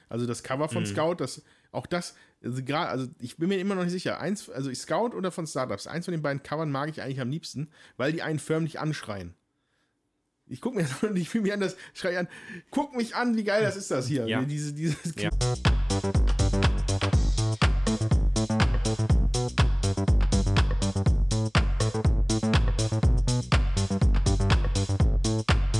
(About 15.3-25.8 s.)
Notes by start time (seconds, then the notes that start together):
15.30 cabasa
15.41 B2, open hi-hat, cabasa
15.54 B1, cabasa
15.65 B1, kick, clap, cabasa
15.90 G2, open hi-hat, cabasa
16.04 G2, cabasa
16.15 G1, kick, cabasa
16.28 clap, cabasa
16.39 G2, kick, open hi-hat, cabasa
16.53 G2, cabasa
16.64 G1, kick, clap, cabasa
16.78 cabasa
16.88 G2, open hi-hat, cabasa
17.02 G2, clap, cabasa
17.13 A1, kick, crash, cabasa
17.38 A2, open hi-hat, cabasa
17.52 cabasa
17.62 A1, kick, clap, cabasa
17.87 A2, cross-stick, open hi-hat, cabasa
18.01 A2, cabasa
18.11 A1, kick, cabasa
18.36 A2, open hi-hat, cabasa
18.50 A2, cabasa
18.60 A1, kick, clap, cabasa
18.74 cross-stick
18.85 A2, open hi-hat, cabasa
18.99 A2, cabasa
19.10 B1, kick, cabasa
19.34 B2, open hi-hat, cabasa
19.48 B1, cabasa
19.59 B1, kick, clap, cabasa
19.83 G2, open hi-hat, cabasa
19.97 G2, cabasa
20.08 G1, kick, cabasa
20.22 clap
20.32 G2, kick, open hi-hat, cabasa
20.46 G2, cabasa
20.57 G1, kick, clap, cabasa
20.71 cross-stick
20.82 G2, open hi-hat, cabasa
20.95 G2, cabasa
21.06 A1, kick, cabasa
21.31 A2, open hi-hat, cabasa
21.45 cabasa
21.55 A1, kick, clap, cabasa
21.80 A2, cross-stick, open hi-hat, cabasa
21.94 A2, cabasa
22.05 A1, kick, cabasa
22.29 A2, open hi-hat, cabasa
22.43 A2, cabasa
22.54 A1, kick, clap, cabasa
22.68 cross-stick
22.78 A2, open hi-hat, cabasa
22.92 A2, cabasa
23.03 B1, kick, cabasa
23.18 cabasa
23.27 B2, open hi-hat, cabasa
23.41 B1, cabasa
23.52 B1, kick, clap, cabasa
23.76 G2, open hi-hat, cabasa
23.90 G2, cabasa
24.01 G1, kick, cabasa
24.15 clap
24.26 G2, kick, open hi-hat, cabasa
24.40 G2, cabasa
24.51 G1, kick, clap, cabasa
24.64 cross-stick
24.75 G2, open hi-hat, cabasa
24.89 G2, cabasa
25.00 A1, kick, cabasa
25.24 A2, open hi-hat, cabasa
25.39 cabasa
25.49 A1, kick, clap, cabasa
25.74 A2, open hi-hat, cabasa